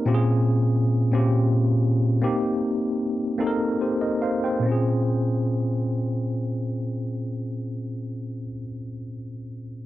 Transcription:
\new Staff \with { instrumentName = "Tine electric piano" } { \time 6/8 \key bes \dorian \tempo 4. = 46 << { r2. | r2 <g' c''>16 <bes' ees''>16 <c'' f''>16 <c'' g''>16~ | <c'' g''>16 r2 r8. | r2. | } \\ { <bes, c' des' f' g' aes'>4 r8 <bes, c' des' f' g'>4 r8 | <bes c' ees' g'>4 r8 <bes c' ees' a' bes'>4 r8 | <bes, c' des' f' aes'>2.~ | <bes, c' des' f' aes'>2. | } >> }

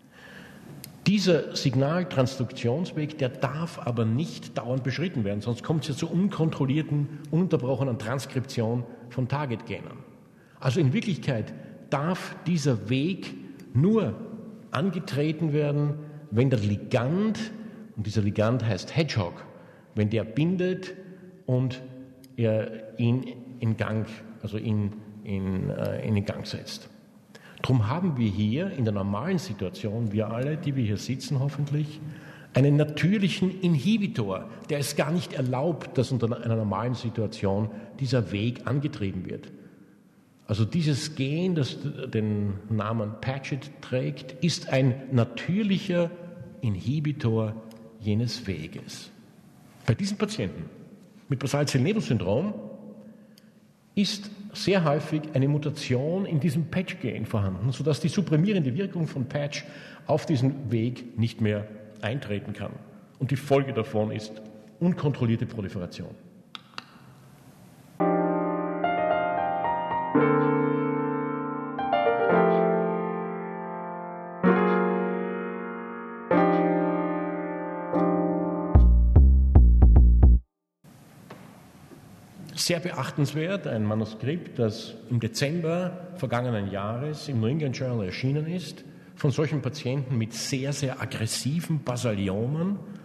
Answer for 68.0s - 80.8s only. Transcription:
<<
  \new Staff \with { instrumentName = "Grand piano" } { \time 4/4 \key bes \major \tempo 4 = 112 << { r4. f''16 ees''16 f''8 g''8 bes''8 bes''8 | r2. g''16 <d'' f''>16 <bes' d''>16 <g' bes'>16~ | <g' bes'>16 r2. r8. | r1 |
r1 | r1 | } \\ { <f d' ees' g'>2.~ <f d' ees' g'>8 r8 | <d bes c' a'>1 | <f a e' g'>1 | <ges bes f' ges' aes'>2.~ <ges bes f' ges' aes'>8 <f d' ees' g'>8~ |
<f d' ees' g'>2~ <f d' ees' g'>8 <f d' ees' g'>4. | r1 | } >> }
  \new Staff \with { instrumentName = "Log drum bass" } { \clef bass \time 4/4 \key bes \major r1 | r1 | r1 | r1 |
r1 | bes,,8. c,8. bes,,8 a,,16 bes,,8 bes,,16 r4 | }
>>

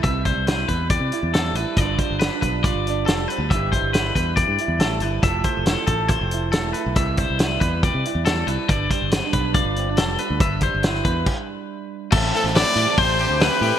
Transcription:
<<
  \new Staff \with { instrumentName = "Trumpet" } { \time 4/4 \key c \major \tempo 4 = 139 r1 | r1 | r1 | r1 |
r1 | r1 | r1 | r8 a'8 d''4 c''4 b'4 | }
  \new Staff \with { instrumentName = "Clean electric guitar" } { \time 4/4 \key c \major e''8 c''8 b'8 b'8 d''4 a'8 b'8 | d''8 c''8 b'8 b'8 d''4 a'8 b'8 | e''8 c''8 b'8 b'8 d''4 a'8 b'8 | e''8 c''8 a'8 a'8 c''4 a'8 b'8 |
e''8 c''8 b'8 b'8 d''4 a'8 b'8 | d''8 c''8 b'8 b'8 d''4 a'8 b'8 | e''8 c''8 b'8 b'8 r2 | a'4 b'8 d''8 c''8 g'8 b'8 g'8 | }
  \new Staff \with { instrumentName = "Clean electric guitar" } { \time 4/4 \key c \major << { b'4 e'8 b'8 g'8 e'4 e'8 | <g d' f' b'>4 d'8 b'8 f'8 d'4 c'16 d'16 | <g e' g' b'>4 e'8 b'8 g'8 e'4 e'8 | <a e' g' a'>4 e'8 a'8 e'16 g'16 e'4 e'8 |
<g e' g' b'>4 e'8 b'8 g'8 e'4 e'8 | b'4 c'16 d'16 b'8 f'8 c'16 d'8. d'8 | b'4 e'8 b'8 r2 | r8 c'8 e'16 g'16 g'16 a'16 g'8 c'8 g'4 | } \\ { c8 g2~ g8 g4 | g,8 g2~ g8 g4 | g,8 g2~ g8 g4 | f8 a2~ a8 a4 |
c8 g2~ g8 g4 | g,8 g2~ g8 g4 | g,8 g2.~ g8 | a,2.~ a,8 a8 | } >> }
  \new Staff \with { instrumentName = "Overdriven electric guitar" } { \time 4/4 \key c \major r1 | r1 | r1 | r1 |
r1 | r1 | r1 | <a, e a c' e'>8 <a c' e'>8 <e a c' e'>8 <a, e a c' e'>8 <e a c' e'>8 <a, e a c' e'>8 <e a c' e'>8 <a c' e'>8 | }
  \new Staff \with { instrumentName = "Fingered electric bass" } { \clef bass \time 4/4 \key c \major c,8. c,8. e,8. c16 r16 e,8. a,,16 r16 | g,,8 r16 g,,8 r16 b,,8. g,,8. f,,8 r16 d,16 | g,,8. g,,8. e,8. g,16 r16 e,16 a,,8 g,,8 | f,,8 r16 f,,8 r16 a,,8. f,,8. e,,8 r16 b,,16 |
c,8. c,8. e,8. c16 r16 e,8. c,16 r16 | g,,8 r16 g,,8 r16 b,,8. g,,8. f,,8 r16 d,16 | g,,8. g,,8. e,8 r2 | a,,8 r16 a,,8 r16 a,16 r16 a,,8. d,8 r16 a,16 r16 | }
  \new DrumStaff \with { instrumentName = "Drums" } \drummode { \time 4/4 <hh bd>8 <hh bd>8 <hh sn>8 <hh bd>8 <hh bd>8 hh8 <hh sn>8 hh8 | <hh bd>8 <hh bd>8 <hh sn>8 <hh bd>8 <hh bd>8 hh8 <hh sn>8 hh8 | <hh bd>8 <hh bd>8 <hh sn>8 <hh bd>8 <hh bd>8 hh8 <hh sn>8 hh8 | <hh bd>8 <hh bd>8 <hh sn>8 <hh bd>8 <hh bd>8 hh8 <hh sn>8 hh8 |
<hh bd>8 <hh bd>8 <hh sn>8 <hh bd>8 <hh bd>8 hh8 <hh sn>8 hh8 | <hh bd>8 <hh bd>8 <hh sn>8 <hh bd>8 <hh bd>8 hh8 <hh sn>8 hh8 | <hh bd>8 <hh bd>8 <hh sn>16 sn16 <hh bd>8 <cymc bd>4 r4 | <cymc bd>8 hho16 sn16 <hho sn>8 hho8 <hho bd>8 hho8 <hho sn>8 hho8 | }
>>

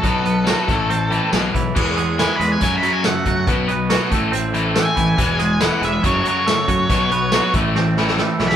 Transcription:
<<
  \new Staff \with { instrumentName = "Lead electric guitar" } { \time 4/4 \key e \major \tempo 4 = 140 a'2. r4 | r4 \tuplet 3/2 { gis''8 b''8 gis''8 gis''8 b''8 gis''8 } fis''4 | r2. gis''4~ | gis''4 fis''8 e''8 cis''8 cis''4.~ |
cis''4. r4. \tuplet 3/2 { r4 b''8 } | }
  \new Staff \with { instrumentName = "Tonewheel organ" } { \time 4/4 \key e \major << { r1 | fis''1 | fis''4. e''2~ e''8 | fis''1~ |
fis''4. e''2~ e''8 | } \\ { r1 | <e b gis'>2 <fis cis' a'>2 | <b b' cis''>4. <a a' c''>2~ <a a' c''>8 | <e e' gis'>2 <fis cis' a'>2 |
<b b' cis''>4. <a a' c''>2~ <a a' c''>8 | } >> }
  \new Staff \with { instrumentName = "Clean electric guitar" } { \clef bass \time 4/4 \key e \major b,8 b8 fis8 a,8 c'8 e8 b,8 e8 | e,8 gis8 e8 gis8 fis,8 fis8 a8 fis8 | b,8 b8 fis8 a,8 c'8 e8 a8 e8 | e,8 gis8 e8 gis8 fis,8 fis8 a8 fis8 |
b,8 b8 fis8 a,8 c'8 e8 a8 e8 | }
  \new Staff \with { instrumentName = "Overdriven electric guitar" } { \clef bass \time 4/4 \key e \major <b, fis b>8 <b, fis>8 <b, fis b>8 <a, e a>8 <a, e>8 <a, e a>8 <b, e fis>8 <b, e>8 | <e gis b>8 <e gis>8 <e gis b>8 <e gis>8 <fis, cis fis>8 <fis, cis fis>8 <fis, cis>8 <fis, cis>8 | <b, fis b>8 <b, fis>8 <b, fis b>8 <a, e a>8 <a, e>8 <a, e a>8 <a, e>8 <a, e>8 | <e gis b>8 <e gis>8 <e gis b>8 <e gis>8 <fis, cis fis>8 <fis, cis fis>8 <fis, cis>8 <fis, cis>8 |
<b, fis b>8 <b, fis>8 <b, fis b>8 <a, e a>8 <a, e>8 <a, e a>8 <a, e>8 <a, e>8 | }
  \new Staff \with { instrumentName = "Fingered electric bass" } { \clef bass \time 4/4 \key e \major b,,4. a,,4. b,,8 b,,8 | e,4. e,8 fis,8 r4 fis,8 | b,,4. a,,2 a,,8 | e,,4. e,,8 fis,,8 r4 fis,8 |
b,,4. a,,2 b,,8 | }
  \new DrumStaff \with { instrumentName = "Drums" } \drummode { \time 4/4 <hh bd>8 hh8 <hh sn tamb>8 <hh bd sn>8 hh8 hh8 <hh sn tamb>8 <hh bd>8 | <cymc bd>8 hh8 <hh sn tamb>8 <hh sn>8 <hh bd>8 hh8 <hh sn tamb>8 <hh bd>8 | <hh bd>8 hh8 <hh sn tamb>8 <hh bd>8 hh8 hh8 <hh sn tamb>8 <hh bd>8 | <hh bd>8 hh8 <hh sn tamb>8 <hh sn>8 <hh bd>8 hh8 <hh sn tamb>8 <hh bd>8 |
<hh bd>8 hh8 <hh sn tamb>8 <hh bd>8 sn8 sn16 sn16 sn8 sn16 sn16 | }
>>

